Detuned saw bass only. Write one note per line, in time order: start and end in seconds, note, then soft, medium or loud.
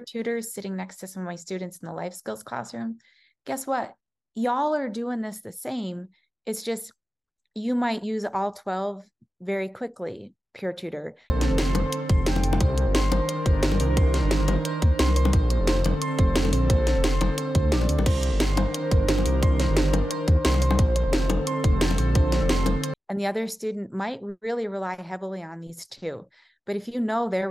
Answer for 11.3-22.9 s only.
11.30 11.49 A#1 medium
11.51 11.74 F1 medium
11.75 11.84 F1 medium
12.10 12.59 F1 medium
12.61 12.85 C2 loud
12.87 13.11 G1 medium
13.12 13.20 G1 medium
13.46 13.79 G1 medium
13.80 14.22 C2 medium
14.23 14.47 G1 medium
14.48 14.56 G1 medium
14.82 14.90 D#2 loud
14.99 15.32 C2 medium
15.33 15.58 A#1 loud
15.60 15.83 F1 medium
15.84 15.93 F1 medium
16.19 16.52 F1 medium
16.53 16.95 A#1 medium
16.96 17.20 F1 medium
17.21 17.29 F1 medium
17.55 17.74 D2 loud
17.72 17.88 A#1 medium
17.89 17.97 D2 loud
17.98 18.05 A#1 loud
18.06 18.31 C2 loud
18.32 18.56 G1 medium
18.57 18.66 G1 medium
18.91 19.24 G1 medium
19.25 19.67 C2 medium
19.69 19.92 G1 medium
19.94 20.02 G1 medium
20.28 20.36 D#2 loud
20.45 20.78 C2 medium
20.79 21.04 A#1 loud
21.05 21.29 F1 medium
21.30 21.38 F1 medium
21.64 21.97 F1 medium
21.98 22.40 A#1 medium
22.41 22.65 F1 medium
22.67 22.75 F1 loud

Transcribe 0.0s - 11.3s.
tutors sitting next to some of my students in the life skills classroom, guess what? Y'all are doing this the same. It's just you might use all 12 very quickly, peer tutor,